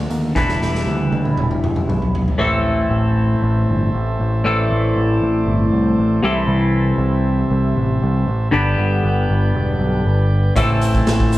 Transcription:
Already playing: D3 A3 D4 F#4 A4
0.10 D#2, closed hi-hat
0.35 E1 E3 G3 D4 E4 B4, kick, snare
0.49 snare
0.61 E1, snare
0.75 snare
0.86 D2, high tom
1.00 high tom
1.11 D2, high tom
1.25 mid tom
1.37 E1, mid tom
1.51 mid tom
1.62 E1, mid tom
1.76 mid tom
1.88 B1, mid tom
2.02 floor tom
2.15 floor tom
2.28 floor tom
2.38 A1 A2 E3 A3 C4 E4 A4 C5 E5
2.90 A1
3.42 A1
3.69 G1
3.94 A1
4.20 A1
4.44 A1 A2 E3 A3 C4 E4 A4 D5
4.71 A1
4.96 A1
5.22 A1
5.46 G1
5.72 C2
5.98 A1
6.23 C2 C3 E3 G3 C4 E4 A4 E5
6.48 C2
6.98 C2
7.50 C2
7.76 A1
8.03 C2
8.28 A1
8.51 G1 G2 D3 G3 B3 D4 G4 B4 D5 G5
8.78 G1
9.03 G1
9.29 G1
9.55 E1
9.80 B1
10.06 G1
10.55 A1 A2 E3 A3 C4 E4 A4 C5 E5 A5, kick, closed hi-hat, shaker
10.81 closed hi-hat, shaker
10.95 kick, shaker
11.07 A1, snare, closed hi-hat, shaker
11.20 kick
11.32 closed hi-hat, shaker

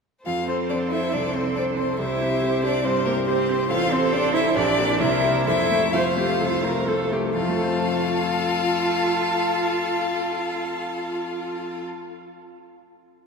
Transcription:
0.25 F2 F4 A4 C5 F5
0.47 C4 A4 C5
0.69 C4 D4 A4 C5 D5
0.90 C4 E4 A4 C5 E5
1.12 C2 D4 D5
1.34 C4 A4 C5
1.55 C4 D4 A4 C5 D5
1.76 C4 A4 C5
1.98 C2 E4 G4 C5 E5
2.21 C4 G4 C5
2.42 C4 G4 C5
2.63 C4 D4 G4 C5 D5
2.83 G2 C4 G4 C5
3.05 A#3 C4 G4 A#4 C5
3.26 C4 G4 C5
3.48 C4 G4 C5
3.69 A1 F4 A4 C5 F5
3.91 C4 A4 C5
4.12 C4 D4 A4 C5 D5
4.34 C4 E4 A4 C5 E5
4.55 A#1 D4 G4 D5
4.78 A#3 G4 D5
5.00 C2 E4 A#4 C5 E5
5.23 A#3 G4 C5
5.46 F2 E4 A4 C5 E5
5.71 A3 A4 C5
5.93 A3 F4 A4 C5 F5
6.16 A3 G4 A4 C5
6.40 C2 A4
6.63 A3 A4 A#4 C5
6.87 A3 A4 C5
7.11 A3 G4 A4 C5
7.35 F2 F4 A4 F5
7.42 F3
7.49 A3
7.56 A4
7.63 C5
7.70 A5

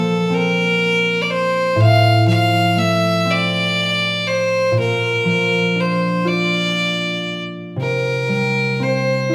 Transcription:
Already playing: A#2 F3 A#3 A4
0.30 C4
0.34 A#4
1.22 D5
1.30 C5
1.76 A2
1.80 F5
2.27 F3 F5
2.77 A3 E5
3.25 C4
3.30 D5
4.27 C5
4.72 A#2
4.79 A#4
5.25 F3
5.76 D4
5.80 C5
6.25 F4 D5
7.76 C3
7.81 A#4
8.29 G3
8.80 C4 C5
9.29 E4

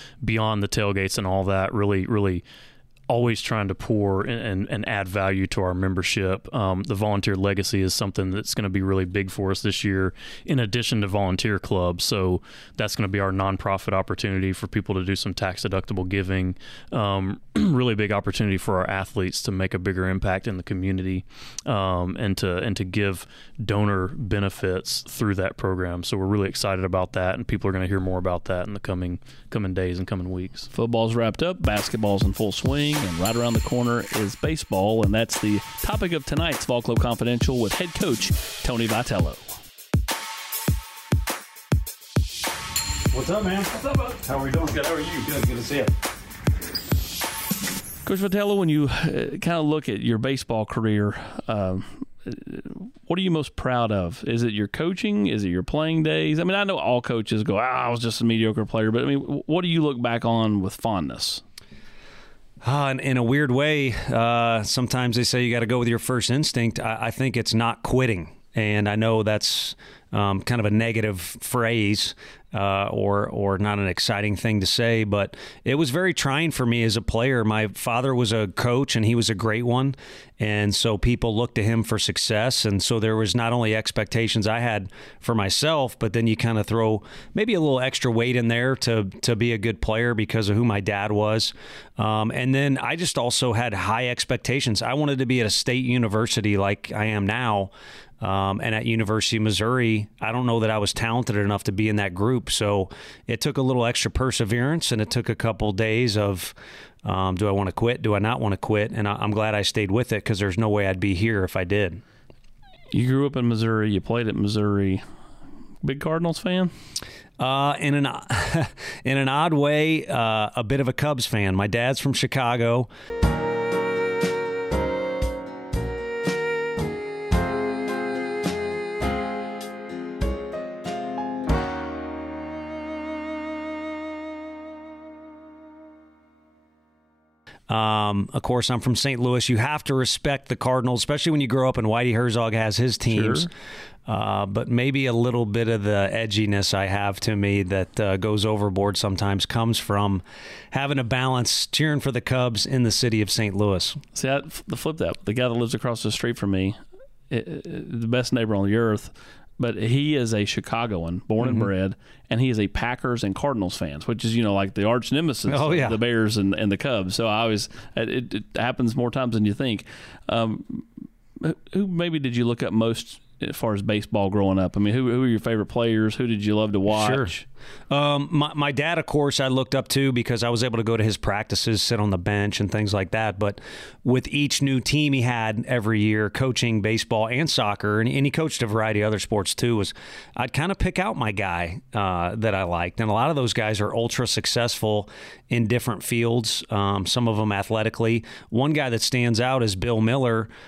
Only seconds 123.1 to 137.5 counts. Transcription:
Already playing: F3 G#3 C4 F4 A#4
123.22 D#2 A#2 D#3 F#3 A#3 C#4 D#4 F#4 A#4, kick, closed hi-hat
123.72 F#3 C#4 D#4 A#4, closed hi-hat
123.96 A#3 C#4 F#4
124.20 D#3 A#3 C#4 F#4, snare, closed hi-hat
124.45 A#3 C#4 F#4
124.70 C#2 D#3 F#3 A#3 C#4 D#4 F#4 A#4 C5, closed hi-hat
125.22 kick, closed hi-hat
125.46 A#3 C#4 F#4
125.72 A#1 D#3 A#3 C#4 F#4 A#4, kick, closed hi-hat
125.98 A#3 C#4 F#4
126.24 D#3 A#3 C#4 F#4, snare, closed hi-hat
126.77 D#2 D#3 A#3 C#4 F#4, closed hi-hat
126.81 G#4
127.31 F2 C3 F3 G#3 C4 F4 C5, kick, closed hi-hat
127.87 G#3 C4 F4 C5, closed hi-hat
128.14 F3 G#3 C4 F4
128.43 F2 C3 F3 G#3 C4 F4, snare, closed hi-hat
128.71 F3 G#3 C4 F4
129.00 C#2 F3 G#3 C4 F4 G#4, closed hi-hat
129.61 closed hi-hat
129.89 F3 G#3 C4 F4
130.21 C2 F3 G#3 C4 F4 C#5, kick, closed hi-hat
130.52 F3 G#3 C4 F4 D#5
130.84 F2 C3 F3 G#3 C4 F4 F5, snare
131.18 G#5
131.44 D#3
131.49 D#2 A#3 C#4 D#4, kick, crash
131.54 F#4
131.58 C#4
131.64 F#4

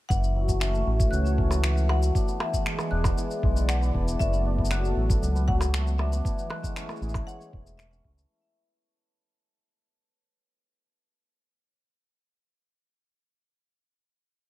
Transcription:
0.09 F#1 E3 F#5, kick, shaker
0.24 shaker
0.36 F#3 F#4
0.42 A3
0.48 A3, kick, shaker
0.60 C#4 E5, finger snap, shaker
0.73 A3, shaker
0.86 A1 E3
1.00 C#5, kick, shaker
1.11 C#2 F#3 F#6, shaker
1.25 A3, shaker
1.38 C#4, kick
1.51 A3, percussion blips, shaker
1.63 E3, finger snap, shaker
1.77 shaker
1.89 F#3 F#5, percussion blips
2.02 A3, shaker
2.15 D4, kick, shaker
2.28 B3 G#4, shaker
2.40 E3 E5, percussion blips
2.53 D5, kick, shaker
2.66 G#3, finger snap
2.79 B3, percussion blips, shaker
2.91 E1 D4 F#6
3.04 B3, kick, percussion blips, shaker
3.17 E3, shaker
3.31 shaker
3.43 B1 G#3, kick
3.56 B3, shaker
3.69 D4 F#5, finger snap, shaker
3.81 B3, shaker
3.94 E1 E3, kick
4.08 shaker
4.19 F#1 F#3 A3 E5, kick, shaker
4.33 B3, shaker
4.45 D4
4.57 B3 A4, kick
4.65 shaker
4.71 F#3 F#6, finger snap, shaker
4.85 shaker
4.96 A1 A3
5.10 B3, kick, shaker
5.22 C#2 D4, shaker
5.35 B3, shaker
5.48 F#3 F#5, kick
5.61 percussion blips, shaker
5.73 A3, finger snap, shaker
5.86 B3, shaker
5.98 D4 E5, percussion blips
6.12 B3, shaker
6.25 E3, kick, shaker
6.39 shaker
6.50 G#3 F#6, percussion blips
6.60 A3 G#4, kick
6.64 shaker
6.75 C#4, finger snap, shaker
6.88 A3, percussion blips, shaker
6.96 shaker
7.01 A1 E3 C#5, shaker
7.09 shaker
7.14 kick, percussion blips, shaker
7.26 G#3 F#5, shaker
7.40 A3, shaker
7.52 E1 E3, kick
7.65 G#4, shaker
7.78 A3 E5, finger snap, shaker
7.91 C#4, shaker
8.04 C#2 E3, kick
8.17 E4, shaker

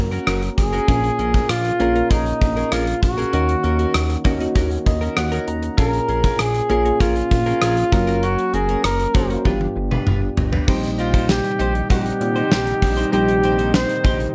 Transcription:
Already playing: F#1 A#3 C#4 F#4 A#4
0.11 C#4 F#4 A#4, closed hi-hat
0.27 F#1 C#4 F#4 A#4, cross-stick, closed hi-hat
0.42 closed hi-hat
0.58 F#1 G#4, muted clean electric guitar stroke, kick, closed hi-hat
0.73 C#4 F#4 A#4, closed hi-hat
0.88 A#1 A#2 A#3 C#4 F4 G#4 A#4, kick, closed hi-hat
1.04 closed hi-hat
1.19 A#1 C#4 G#4 A#4, closed hi-hat
1.34 C#4 G#4 A#4, kick, closed hi-hat
1.49 A#1 F4, muted clean electric guitar stroke, cross-stick, closed hi-hat
1.65 muted clean electric guitar stroke, closed hi-hat
1.80 A#1 A#3 C#4 F4 G#4 A#4, closed hi-hat
1.95 A#3 C#4 F4 A#4, muted clean electric guitar stroke, closed hi-hat
2.10 A#1 C#4 D#4 G#4 A#4, kick, closed hi-hat
2.26 muted clean electric guitar stroke, closed hi-hat
2.41 A#1, muted clean electric guitar stroke, kick, closed hi-hat
2.56 C#4 G#4 A#4, closed hi-hat
2.72 A#1 C#4 F4 G#4 A#4, cross-stick, closed hi-hat
2.87 muted clean electric guitar stroke, closed hi-hat
3.02 A#1 F#4, muted clean electric guitar stroke, kick, closed hi-hat
3.18 C#4 G#4 A#4, closed hi-hat
3.33 D#2 D#3 A#3 C#4 D#4 F#4 A#4, closed hi-hat
3.49 closed hi-hat
3.64 D#2 C#4 F#4 A#4, closed hi-hat
3.79 C#4 F#4 A#4, closed hi-hat
3.94 D#2, muted clean electric guitar stroke, cross-stick, closed hi-hat
4.10 muted clean electric guitar stroke, closed hi-hat
4.25 D#2 A#3 C#4 D#4 F#4 A#4, kick, closed hi-hat
4.40 A#3 C#4 D#4 F#4, muted clean electric guitar stroke, closed hi-hat
4.55 D#2 C#4 F#4 A#4, kick, closed hi-hat
4.71 muted clean electric guitar stroke, closed hi-hat
4.86 D#2 D#5, muted clean electric guitar stroke, kick, closed hi-hat
5.01 C#4 F#4 A#4, closed hi-hat
5.17 D#2 F#5, muted clean electric guitar stroke, cross-stick, closed hi-hat
5.32 C#4 F#4 A#4, closed hi-hat
5.47 D#2 A#5, muted clean electric guitar stroke, closed hi-hat
5.63 muted clean electric guitar stroke, closed hi-hat
5.78 A#1 A#2 A#3 C#4 F4 G#4 A#4, kick, closed hi-hat
5.93 closed hi-hat
6.08 A#1 C#4 G#4 A#4, closed hi-hat
6.24 C#4 G#4 A#4, kick, closed hi-hat
6.39 A#1 G#4, cross-stick, closed hi-hat
6.54 muted clean electric guitar stroke, closed hi-hat
6.70 A#1 A#3 C#4 F4 G#4 A#4, closed hi-hat
6.85 A#3 C#4 F4 G#4, muted clean electric guitar stroke, closed hi-hat
7.00 A#1 C#4 F4 G#4 A#4, kick, closed hi-hat
7.16 muted clean electric guitar stroke, closed hi-hat
7.31 A#1, muted clean electric guitar stroke, kick, closed hi-hat
7.46 C#4 G#4 A#4, closed hi-hat
7.61 A#1 C#4 G#4 A#4, cross-stick, closed hi-hat
7.77 muted clean electric guitar stroke, closed hi-hat
7.92 F#1 F#3 A#3 C#4 A#4, muted clean electric guitar stroke, kick, closed hi-hat
8.07 C#4 F#4 A#4, closed hi-hat
8.23 C#4 F#4 A#4, closed hi-hat
8.38 closed hi-hat
8.53 F#1 C#4 F#4 G#4 A#4, closed hi-hat
8.69 C#4 F#4 A#4, closed hi-hat
8.84 F#1 A#4, muted clean electric guitar stroke, cross-stick, closed hi-hat
8.99 muted clean electric guitar stroke, closed hi-hat
9.14 F#1 A#3 C#4 F#4 A#4 C5, kick, closed hi-hat
9.30 A#3 C#4 F#4 A#4, muted clean electric guitar stroke, closed hi-hat
9.45 G1 G2 B3 D4 F4 G4 B4, kick, high tom
9.61 muted clean electric guitar stroke, high tom
9.76 G1, muted clean electric guitar stroke
9.91 D4 F4 B4, mid tom
10.06 G1 D4 F4 B4, mid tom
10.22 muted clean electric guitar stroke
10.37 G1, muted clean electric guitar stroke, floor tom
10.52 D4 F4 B4, floor tom
10.67 A#1 A#2 C3 D#3 G3 C4 D#4 G4 C5, kick, crash
10.84 closed hi-hat
10.98 D#4 F4 G4 C5, closed hi-hat
11.14 D#4 G4 C5, kick, closed hi-hat
11.29 G4, snare
11.44 muted clean electric guitar stroke, closed hi-hat
11.59 A#1 D#4 G4 C5, closed hi-hat
11.75 muted clean electric guitar stroke, closed hi-hat
11.90 A#1 G3 C4 D#4 G4 C5 F#5, kick, closed hi-hat
12.05 muted clean electric guitar stroke, closed hi-hat
12.21 A#2, muted clean electric guitar stroke, closed hi-hat
12.36 D#4 G4 C5, closed hi-hat
12.51 A#1 D#4 G4 C5, snare
12.66 muted clean electric guitar stroke, closed hi-hat
12.82 A#1, muted clean electric guitar stroke, kick, open hi-hat
12.97 D#4 G4 C5, closed hi-hat
13.12 A#1 A#2 G3 C4 D#4 G4 C5, closed hi-hat
13.28 closed hi-hat
13.43 D#4 G4 C5, closed hi-hat
13.58 D#4 G4 C5, closed hi-hat
13.74 C5, muted clean electric guitar stroke, snare
13.89 muted clean electric guitar stroke, closed hi-hat
14.04 A#1 D#4 G4 C5, kick, closed hi-hat
14.20 muted clean electric guitar stroke, closed hi-hat

